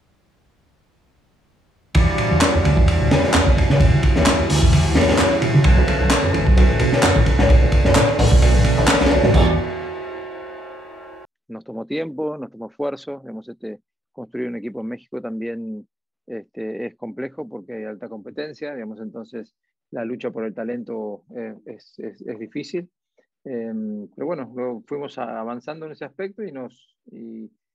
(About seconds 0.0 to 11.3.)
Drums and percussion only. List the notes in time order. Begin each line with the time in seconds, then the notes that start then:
1.95 kick, ride
2.18 ride
2.41 snare, clap, ride
2.65 ride
2.77 kick
2.88 ride
3.11 snare, ride
3.24 snare
3.34 snare, clap, ride
3.47 kick
3.57 kick, ride
3.70 snare
3.80 kick, ride
4.03 kick, ride
4.16 snare
4.26 snare, clap, ride
4.39 ride
4.50 open hi-hat
4.62 kick
4.73 ride
4.95 snare, ride
5.01 snare, ride
5.09 snare, ride
5.13 snare, ride
5.18 snare, clap, ride
5.42 ride
5.64 kick, ride
5.88 ride
6.10 snare, clap, ride
6.34 ride
6.47 kick
6.57 ride
6.79 ride
6.93 snare
7.03 snare, clap, ride
7.16 kick
7.26 kick, ride
7.39 snare
7.49 kick, ride
7.72 kick, ride
7.85 snare
7.95 snare, clap, ride
8.09 ride
8.19 open hi-hat
8.32 kick
8.42 ride
8.64 ride
8.88 snare, clap, ride
8.94 snare, ride
9.01 snare, ride
9.06 snare, ride
9.11 ride
9.23 snare
9.34 kick, crash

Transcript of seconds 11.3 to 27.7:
nos tomó tiempo, nos tomó esfuerzo, hemos este, construir un equipo en México también este, es complejo porque hay alta competencia, digamos, entonces la lucha por el talento eh, es, es, es, difícil. Em, pero bueno, fuimos avanzando en ese aspecto y, nos, y,